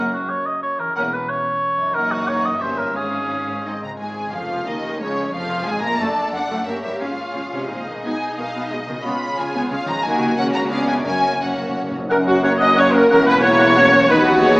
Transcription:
Already playing: F#1 F#2 A#3 C#4 F#4 A#4 F#5
0.13 F#4
0.29 C#5
0.46 D#5
0.63 C#5
0.78 E2 A#4
0.83 C#4
0.87 F#4
0.92 A#4 F#5
0.96 E1 E2 A#3 C#4 A#4
1.13 B4
1.29 C#5
1.78 F#2
1.82 D#4
1.86 F#4
1.91 A#4 F#5
1.96 F#1 F#2 A#3 D#4
2.12 F#4
2.28 C#5
2.44 G2 D#5
2.48 C#4
2.53 E4
2.57 C#5 E5
2.61 G1 G2 A#3 C#4 C5
2.78 G#2 A#4
2.82 C#4
2.87 F4
2.91 C#5
2.95 G#1 G#2 C#4 G#4 F5
3.47 G#2
3.52 C4
3.56 D#4
3.61 D#5
3.65 G#1 G#2 C4 D#4 D#5
3.82 C#3 A#5
3.86 G#3
3.91 F4
3.95 G#2 G#4 C#5 G#5
3.99 G#1 G#3
4.33 F1 F2 F3 F4 F5
4.67 D#2 D#3 D#4 D#5
4.82 F2
4.87 G#3
4.92 F4
4.96 C#5
5.00 C#2 C#3 C#4 C#5
5.33 F1 F2 F3 F4 F5
5.66 G#1 G#2 G#3 G#4 G#5
5.81 A#1 F#2 A#2 A#3 A#4 A#5
5.86 A3
5.90 A4
5.95 A4 D5
5.99 F#1 F#2 A3 D4 A5
6.33 F#1 F#2 D3 F#5
6.48 F#1 F#2 G2 A3
6.53 A#3
6.57 G4
6.62 C#5
6.66 G1 G2 A#3 C#4 G4 A#4 C#5 E5
6.82 G1 G2 G#2 G3 E5
6.87 G#3
6.91 F4
6.96 C#5
7.01 G#1 G#2 G#3 C#4 F4 G#4 F5
7.35 G#1 C#3 F3
7.51 G#1 G#2 C3 C#4
7.56 G#3
7.60 D#4
7.65 C5
7.70 G#1 A#2 G#3 C4 D#4 D#5
7.86 G#1 G#2 B2 D#3
7.90 G#3
7.94 D#4
7.99 D#5
8.04 B1 B2 G#3 B3 D#4 G#5
8.38 B1 B2 D#3 F5
8.55 B1 B2 B3
8.72 B1 B2 G#3 D#5
8.87 B1 B2 C#3 D#3
8.91 G#3
8.96 F4
9.00 C#5
9.04 C#2 C#3 G#3 B3 F4 G#4 C#5 B5
9.38 C#2 C#3 F3 G#5
9.54 C#2 C#3 B3
9.71 C#2 C#3 G#3 F5
9.85 C#2 C#3 D#3 F3 A#5
9.90 F#3
9.94 F#4
9.99 A#4
10.03 D#2 D#3 A#3 F#4 A#4 G#5
10.19 C#3
10.23 F#3
10.28 F#4
10.32 A#4
10.37 C#2 C#3 A#3 C#4 F#4 C#5 F#5
10.52 C#3 A#5
10.57 G#3
10.61 D4
10.66 B3 B4
10.70 B3 C#4 D4 G#4 D5 F5
10.87 F#2 G#5
10.91 F#3
10.96 C#4
11.00 A#4
11.05 F#1 F#2 A#3 C#4 F#4 C#5 G#5
11.13 F#2
11.21 F#2
11.29 F#2
11.37 F#2
11.41 F#2 A#3 C#4 F#4 C#5 F#5
11.52 F#2
11.60 F#2
11.68 F#2
11.76 F#2
11.83 F#2
11.91 F#2
11.98 F#2
12.09 F#1 F#2 F#3 C#4 A#4 F#5
12.27 F#3 C#4 F#4 F#5
12.43 A#3 C#4 C#5 F#5
12.60 C#4 A#4 D#5 F#5
12.76 F#3 C#4 C#5 F#5
12.93 C#3 C#4 A#4 F#5
13.10 E1 E2 E3 A#3 C#4 F#4 A#4 F#5
13.26 A#3 C#4 B4 F#5
13.43 A#3 E4 A#4 C#5 F#5
13.59 A#3 F#4 F#5
13.76 A#3 C#4 F#5
13.92 F#3 A#3 F#5
14.09 D#2 D#3 F#3 B3 D#4 F#4 B4 F#5
14.25 D#4 F#4
14.41 F#4 G#4 C#5

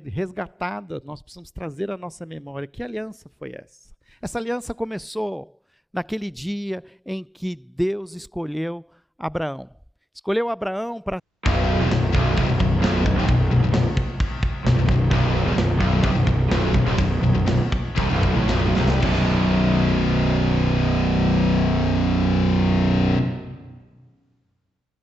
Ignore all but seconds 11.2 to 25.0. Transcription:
11.46 B0 B1, kick, crash
11.80 E1 E2
11.91 B0 B1, snare, crash
12.13 B0 B1, kick
12.37 C1 C2, kick, crash
12.47 B0 B1
12.60 B0 B1, kick
12.82 B0 B1, snare, crash
13.06 B0 B1, kick
13.16 D#1 D#2
13.28 B0 B1, kick, crash
13.51 B0 B1
13.63 B0 B1
13.74 B0 B1, snare, crash
13.97 kick
14.20 kick, crash
14.43 kick
14.66 B0 B1, snare, crash
14.77 B0 B1
14.85 B0 B1, kick
14.91 B1
15.11 B0 B1, kick, crash
15.45 E1 E2
15.56 B0 B1, snare, crash
15.81 B0 B1, kick
16.02 C1 C2, kick, crash
16.15 B0 B1
16.27 B0 B1, kick
16.48 B0 B1, snare, crash
16.52 B1
16.74 B0 B1, kick
16.85 D#1 D#2
16.98 B0 B1, kick, crash
17.21 B0 B1
17.34 B0 B1
17.46 B0 B1, snare, crash
17.72 kick
17.96 C1 C2, kick, crash
18.09 B0 B1
18.23 kick
18.35 A1 A2
18.48 B0 B1, snare, crash
18.52 B1
18.75 C1 C2, snare
18.88 snare
19.00 B0 B1 F#2 B2, kick, crash

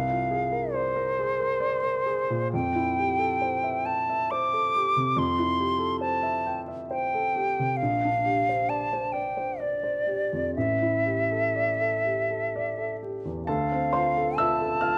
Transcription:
Already playing: C2 F5
0.09 F4
0.31 G#4
0.52 A#4
0.74 C5 D5
0.96 A#4
1.19 G#4
1.39 A#4
1.60 D5
1.83 A#4
2.06 G#4
2.30 A#2
2.53 F2 G5
2.75 E4
2.98 G4
3.19 A4
3.42 C5
3.64 E5
3.85 G5 A5
4.10 E5
4.31 C5 D6
4.53 A4
4.76 G4
4.96 C3
5.17 F2 C6
5.39 E4
5.58 G4
5.79 A4
6.01 C5 A5
6.23 E5
6.46 G5
6.68 E5
6.90 C5 G5
7.14 A4
7.36 G4
7.59 C3
7.77 F5
7.82 A#1
8.05 D4
8.25 G4
8.49 C5
8.69 D5 A5
8.93 C5
9.12 D5 G5
9.37 C5
9.60 D5
9.83 C5
10.07 G4
10.33 F2
10.56 A1 E5
10.82 E4
11.05 G4
11.31 A4
11.55 D5
11.81 A4
12.05 G4
12.31 A4
12.56 D5
12.78 A4
13.03 G4
13.25 E2
13.45 D2 A4 F5 A5
13.72 C4
13.93 F4 C5 C6
14.17 A4
14.37 F4 E5 A5 E6
14.61 A4
14.81 F4 F5 F6

